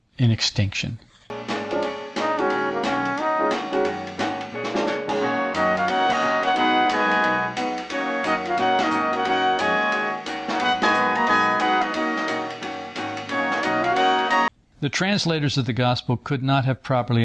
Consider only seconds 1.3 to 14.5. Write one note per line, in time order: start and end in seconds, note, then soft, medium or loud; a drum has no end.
1.30 1.47 A#1 medium
1.48 1.81 G#1 loud
1.48 1.72 A#2 medium
1.48 1.72 G#3 medium
1.48 1.72 C#4 medium
1.48 1.73 D4 medium
1.48 snare medium
1.48 hi-hat pedal medium
1.48 ride medium
1.71 1.82 F3 medium
1.71 1.82 G#3 medium
1.71 1.82 C#4 medium
1.71 1.82 D4 medium
1.71 ride medium
1.82 2.03 F1 medium
1.82 2.05 A#2 medium
1.82 2.06 G#3 medium
1.82 2.06 C#4 medium
1.82 2.06 D4 medium
1.82 ride medium
2.04 muted upright bass stroke soft
2.15 2.49 A1 medium
2.15 2.39 A#2 medium
2.15 2.39 G#3 medium
2.15 2.39 C#4 medium
2.15 2.40 D4 medium
2.15 snare medium
2.15 hi-hat pedal medium
2.15 ride medium
2.20 2.42 D#4 medium
2.38 2.82 D#3 medium
2.38 2.82 G#3 medium
2.38 2.82 C#4 medium
2.38 2.72 C#4 medium
2.38 2.82 F#4 medium
2.38 ride medium
2.50 2.82 A#1 loud
2.50 2.73 D#3 medium
2.50 2.74 A#3 soft
2.50 2.74 C#4 medium
2.50 2.74 F#4 medium
2.50 ride medium
2.72 2.87 A#3 medium
2.82 3.16 B1 loud
2.82 3.07 D#3 medium
2.82 3.07 A#3 medium
2.82 3.08 C#4 medium
2.82 3.22 C#4 medium
2.82 3.08 F#4 medium
2.82 snare medium
2.82 hi-hat pedal medium
2.82 ride medium
3.05 ride medium
3.16 3.50 C#2 medium
3.16 3.41 D#3 medium
3.16 3.41 A#3 medium
3.16 3.42 C#4 medium
3.16 ride medium
3.20 3.53 D#4 loud
3.20 3.42 F#4 medium
3.38 3.50 D#3 medium
3.38 3.50 G#3 medium
3.38 3.50 C#4 medium
3.38 3.50 F4 medium
3.50 3.84 D#2 medium
3.50 3.74 D#3 medium
3.50 3.74 A#3 medium
3.50 3.75 C#4 medium
3.50 3.75 F#4 medium
3.50 snare medium
3.50 hi-hat pedal medium
3.50 ride medium
3.72 3.83 D#3 medium
3.72 3.84 G#3 medium
3.72 3.84 C#4 medium
3.72 3.84 F#4 loud
3.72 ride medium
3.84 4.17 F#2 medium
3.84 4.08 D#3 medium
3.84 4.08 A#3 medium
3.84 4.09 C#4 medium
3.84 4.09 F#4 medium
3.84 ride medium
4.07 ride soft
4.18 4.51 G#2 loud
4.18 4.41 D#3 medium
4.18 4.42 A#3 medium
4.18 4.42 C#4 medium
4.18 4.42 F#4 medium
4.18 snare medium
4.18 hi-hat pedal medium
4.18 ride medium
4.41 ride medium
4.51 4.85 A#2 loud
4.51 4.76 A#3 medium
4.51 4.76 D4 medium
4.51 4.76 G#4 medium
4.51 4.77 C#5 medium
4.64 snare medium
4.74 4.85 F3 medium
4.74 4.85 G#3 medium
4.74 4.85 C#4 medium
4.74 4.86 D4 medium
4.74 snare medium
4.85 5.18 C#3 medium
4.85 5.09 A#3 medium
4.85 5.10 D4 medium
4.85 5.10 G#4 medium
4.85 5.10 C#5 medium
4.85 snare medium
4.85 hi-hat pedal medium
5.08 5.19 D#3 medium
5.08 5.19 G#3 medium
5.08 5.19 C#4 medium
5.08 5.19 G#4 medium
5.08 kick medium
5.08 crash medium
5.19 5.40 A#2 medium
5.19 5.43 D#3 soft
5.19 5.51 F#3 medium
5.19 5.52 A#3 medium
5.19 5.43 A#3 medium
5.19 5.52 A#3 medium
5.19 5.52 C#4 medium
5.19 5.44 C#4 medium
5.19 5.52 D#4 medium
5.19 5.52 F#4 medium
5.19 5.44 F#4 medium
5.19 5.52 C#5 medium
5.42 muted upright bass stroke soft
5.53 5.86 F#2 loud
5.53 5.78 D#3 medium
5.53 5.74 F#3 medium
5.53 5.74 A#3 medium
5.53 5.78 A#3 medium
5.53 5.75 C#4 medium
5.53 5.78 C#4 medium
5.53 5.74 D#4 medium
5.53 5.74 F#4 medium
5.53 5.78 F#4 medium
5.53 5.74 A#4 medium
5.53 5.75 D#5 loud
5.53 hi-hat pedal medium
5.53 ride medium
5.76 5.88 C#4 medium
5.76 5.87 F4 medium
5.76 5.87 F#4 medium
5.76 5.88 A#4 medium
5.76 5.88 F5 medium
5.76 ride medium
5.87 6.20 C#2 medium
5.87 6.11 D#3 soft
5.87 6.06 A#3 medium
5.87 6.11 A#3 medium
5.87 6.09 C#4 medium
5.87 6.11 C#4 medium
5.87 6.10 D#4 loud
5.87 6.09 F#4 medium
5.87 6.12 F#4 medium
5.87 6.10 A#4 loud
5.87 6.10 C#5 loud
5.87 6.10 F#5 loud
5.87 ride medium
6.07 6.42 F#3 medium
6.07 6.40 A#3 medium
6.07 6.42 D#4 medium
6.07 kick loud
6.07 crash loud
6.11 6.44 C#4 medium
6.11 6.44 F#4 medium
6.11 6.44 A#4 medium
6.11 6.44 D#5 loud
6.21 6.41 A#1 loud
6.21 6.44 D#3 medium
6.21 6.45 A#3 medium
6.21 6.45 C#4 medium
6.21 6.45 F#4 medium
6.21 hi-hat pedal medium
6.41 6.47 A#3 medium
6.41 6.47 C#4 medium
6.41 6.47 F#4 medium
6.41 muted upright bass stroke soft
6.41 ride medium
6.45 6.50 D#4 medium
6.45 6.50 A#4 medium
6.45 6.50 C#5 medium
6.45 6.51 F#5 loud
6.53 6.88 G#1 medium
6.53 6.79 G#2 medium
6.53 6.85 B3 loud
6.53 6.85 D#4 medium
6.53 6.86 F#4 medium
6.53 ride medium
6.57 6.79 F#3 medium
6.57 6.79 B3 medium
6.57 6.87 D#4 medium
6.57 6.80 D#4 medium
6.57 6.87 G#4 loud
6.57 6.88 B4 medium
6.57 6.87 F#5 loud
6.88 7.21 F#1 loud
6.88 7.12 G#2 medium
6.88 7.44 B2 medium
6.88 7.44 D#3 medium
6.88 7.12 F#3 medium
6.88 7.44 G#3 loud
6.88 7.12 B3 medium
6.88 7.12 D#4 medium
6.88 7.46 B4 loud
6.88 hi-hat pedal medium
6.88 ride medium
6.92 7.46 F#4 loud
6.92 7.46 D#5 loud
6.92 7.46 G#5 loud
7.11 ride medium
7.22 7.55 B1 loud
7.22 7.46 G#2 soft
7.22 7.46 F#3 medium
7.22 7.46 B3 medium
7.22 7.47 D#4 medium
7.22 ride medium
7.56 7.89 C#2 medium
7.56 7.79 G#2 medium
7.56 7.79 F#3 medium
7.56 7.79 B3 medium
7.56 7.80 D#4 medium
7.56 hi-hat pedal medium
7.56 ride medium
7.78 ride medium
7.90 8.22 D#2 loud
7.90 8.13 D#3 medium
7.90 8.22 F#3 medium
7.90 8.13 A#3 medium
7.90 8.22 A#3 medium
7.90 8.23 A#3 medium
7.90 8.13 C#4 medium
7.90 8.22 C#4 medium
7.90 8.23 D#4 medium
7.90 8.14 F#4 medium
7.90 8.23 F#4 medium
7.90 8.23 C#5 medium
7.90 ride medium
8.23 8.56 F#2 loud
8.23 8.47 D#3 medium
8.23 8.33 F#3 medium
8.23 8.33 A#3 medium
8.23 8.47 A#3 medium
8.23 8.47 C#4 medium
8.23 8.35 C#4 medium
8.23 8.33 D#4 medium
8.23 8.47 F#4 medium
8.23 8.35 F#4 medium
8.23 8.35 A#4 medium
8.23 8.35 D#5 loud
8.23 hi-hat pedal medium
8.23 ride medium
8.45 8.58 C#4 medium
8.45 8.56 F4 medium
8.45 8.57 F#4 medium
8.45 8.57 A#4 medium
8.45 8.58 F5 medium
8.45 ride medium
8.57 8.90 A#2 medium
8.57 8.80 D#3 medium
8.57 8.77 A#3 medium
8.57 8.80 A#3 medium
8.57 8.78 C#4 medium
8.57 8.81 C#4 medium
8.57 8.78 D#4 medium
8.57 8.77 F#4 medium
8.57 8.81 F#4 medium
8.57 8.78 A#4 medium
8.57 8.78 C#5 loud
8.57 8.78 F#5 loud
8.57 ride medium
8.79 9.13 F#3 medium
8.79 9.12 A#3 medium
8.79 9.13 C#4 medium
8.79 9.13 D#4 medium
8.79 9.13 F#4 medium
8.79 9.14 A#4 loud
8.79 9.14 D#5 loud
8.79 snare medium
8.79 ride medium
8.90 9.23 G#2 medium
8.90 9.14 D#3 medium
8.90 9.15 A#3 medium
8.90 9.15 C#4 medium
8.90 9.15 F#4 medium
8.90 hi-hat pedal medium
9.13 9.24 A#3 medium
9.13 9.24 C#4 medium
9.13 9.25 D#4 medium
9.13 9.23 F#4 medium
9.13 9.25 A#4 medium
9.13 9.25 C#5 medium
9.13 9.25 F#5 loud
9.13 ride medium
9.25 9.57 F#2 loud
9.25 9.48 D#3 medium
9.25 9.56 A#3 medium
9.25 9.48 A#3 medium
9.25 9.56 C#4 medium
9.25 9.49 C#4 medium
9.25 9.58 D#4 medium
9.25 9.56 F#4 loud
9.25 9.49 F#4 medium
9.25 9.58 A#4 medium
9.25 9.58 C#5 medium
9.25 9.58 F#5 loud
9.25 ride medium
9.59 9.79 F2 loud
9.59 10.14 A#2 medium
9.59 10.14 C#3 medium
9.59 9.82 D#3 medium
9.59 10.14 G#3 medium
9.59 9.82 A#3 medium
9.59 9.82 C#4 medium
9.59 9.82 F#4 medium
9.59 10.15 F#4 loud
9.59 10.15 C#5 medium
9.59 10.15 D#5 medium
9.59 10.15 G#5 loud
9.59 hi-hat pedal medium
9.59 ride medium
9.81 muted upright bass stroke soft
9.92 10.25 D#2 medium
9.92 10.15 D#3 medium
9.92 10.16 A#3 medium
9.92 10.16 C#4 medium
9.92 10.16 F#4 medium
9.92 ride medium
10.25 10.58 C#2 medium
10.25 10.49 D#3 medium
10.25 10.49 A#3 medium
10.25 10.49 C#4 medium
10.25 10.49 F#4 medium
10.25 hi-hat pedal medium
10.25 ride medium
10.48 10.60 A#3 medium
10.48 10.60 C#4 medium
10.48 10.60 D#4 medium
10.48 10.59 F#4 medium
10.48 10.60 A#4 medium
10.48 10.61 C#5 medium
10.48 10.61 F#5 medium
10.48 snare medium
10.58 10.92 G#1 medium
10.58 10.83 G#2 soft
10.58 10.83 F#3 medium
10.58 10.83 B3 medium
10.58 10.70 B3 medium
10.58 10.70 D#4 medium
10.58 10.83 D#4 medium
10.58 10.71 D#4 medium
10.58 10.70 F#4 medium
10.58 10.71 G#4 medium
10.58 10.71 B4 medium
10.58 10.71 F#5 loud
10.58 ride medium
10.82 11.13 B2 loud
10.82 11.13 D#3 medium
10.82 11.13 G#3 medium
10.82 11.13 F#4 medium
10.82 11.13 B4 loud
10.82 11.13 D#5 loud
10.82 11.13 G#5 loud
10.82 snare loud
10.82 ride medium
10.92 11.25 A#1 loud
10.92 11.16 G#2 medium
10.92 11.16 F#3 medium
10.92 11.16 B3 medium
10.92 11.17 D#4 medium
10.92 hi-hat pedal medium
11.15 11.27 A#3 medium
11.15 11.27 F#4 medium
11.15 11.26 B4 medium
11.15 11.26 D#5 medium
11.15 11.27 A#5 loud
11.15 ride medium
11.26 11.59 B1 loud
11.26 11.49 G#2 medium
11.26 11.58 B2 medium
11.26 11.58 D#3 loud
11.26 11.50 F#3 medium
11.26 11.59 G#3 loud
11.26 11.50 B3 medium
11.26 11.51 D#4 medium
11.26 11.59 F#4 loud
11.26 11.59 B4 loud
11.26 11.58 D#5 loud
11.26 11.58 G#5 loud
11.26 ride medium
11.59 11.93 C#2 medium
11.59 11.83 G#2 medium
11.59 11.83 F#3 medium
11.59 11.79 B3 medium
11.59 11.84 B3 medium
11.59 11.80 D#4 medium
11.59 11.82 D#4 medium
11.59 11.84 D#4 medium
11.59 11.82 F#4 medium
11.59 11.81 G#4 loud
11.59 11.82 B4 medium
11.59 11.82 F#5 loud
11.59 hi-hat pedal medium
11.59 ride medium
11.81 11.92 F#3 medium
11.81 11.93 B3 medium
11.81 11.94 B3 medium
11.81 11.92 D#4 medium
11.81 11.93 F#4 medium
11.81 11.94 G#4 medium
11.81 11.93 D#5 medium
11.81 ride medium
11.93 12.26 D#2 loud
11.93 12.17 D#3 medium
11.93 12.45 F#3 medium
11.93 12.45 A#3 medium
11.93 12.18 A#3 medium
11.93 12.46 C#4 medium
11.93 12.18 C#4 medium
11.93 12.45 D#4 medium
11.93 12.46 F#4 medium
11.93 12.18 F#4 medium
11.93 12.46 A#4 medium
11.93 12.46 D#5 medium
11.93 ride medium
12.16 snare medium
12.27 12.60 A#1 loud
12.27 12.50 D#3 medium
12.27 12.51 A#3 medium
12.27 12.51 C#4 medium
12.27 12.51 F#4 medium
12.27 hi-hat pedal medium
12.27 ride medium
12.50 ride medium
12.61 12.94 F#1 medium
12.61 12.84 D#3 medium
12.61 12.85 A#3 medium
12.61 12.85 C#4 medium
12.61 12.85 F#4 medium
12.61 ride medium
12.95 13.28 G#1 medium
12.95 13.19 D#3 medium
12.95 13.19 A#3 medium
12.95 13.19 C#4 medium
12.95 13.19 F#4 medium
12.95 hi-hat pedal medium
12.95 ride medium
13.17 ride medium
13.28 13.62 A#1 medium
13.28 13.53 D#3 medium
13.28 13.60 F#3 medium
13.28 13.60 A#3 medium
13.28 13.61 A#3 medium
13.28 13.53 A#3 medium
13.28 13.60 C#4 medium
13.28 13.61 D#4 medium
13.28 13.61 F#4 medium
13.28 13.61 C#5 loud
13.28 ride medium
13.32 13.54 C#4 medium
13.32 13.54 F#4 medium
13.51 snare medium
13.61 13.95 B1 loud
13.61 13.86 D#3 medium
13.61 13.84 F#3 medium
13.61 13.84 A#3 medium
13.61 13.86 A#3 medium
13.61 13.82 C#4 medium
13.61 13.87 C#4 medium
13.61 13.83 D#4 medium
13.61 13.82 F#4 loud
13.61 13.81 A#4 medium
13.61 13.84 D#5 loud
13.61 hi-hat pedal medium
13.61 ride medium
13.65 13.87 F#4 medium
13.81 13.96 C#4 medium
13.81 13.95 F4 medium
13.81 13.96 F#4 medium
13.81 13.94 A#4 medium
13.81 13.96 F5 loud
13.81 ride medium
13.92 14.26 A#3 medium
13.92 14.26 C#4 loud
13.92 14.27 D#4 loud
13.92 14.25 F#4 loud
13.92 14.27 A#4 loud
13.92 14.27 C#5 loud
13.92 14.27 F#5 loud
13.96 14.29 C#2 loud
13.96 14.20 D#3 soft
13.96 14.20 A#3 medium
13.96 14.21 C#4 medium
13.96 14.21 F#4 medium
13.96 ride medium
14.19 ride medium
14.27 14.48 D#2 medium
14.27 14.48 C#3 loud
14.27 14.48 D#3 medium
14.27 14.48 F#3 loud
14.27 14.48 A#3 loud
14.27 14.48 F#4 loud
14.27 14.48 C#5 loud
14.27 14.48 D#5 loud
14.27 14.48 A#5 loud
14.27 hi-hat pedal medium
14.27 ride medium
14.32 14.48 A#3 medium
14.32 14.48 C#4 medium
14.32 14.48 F#4 medium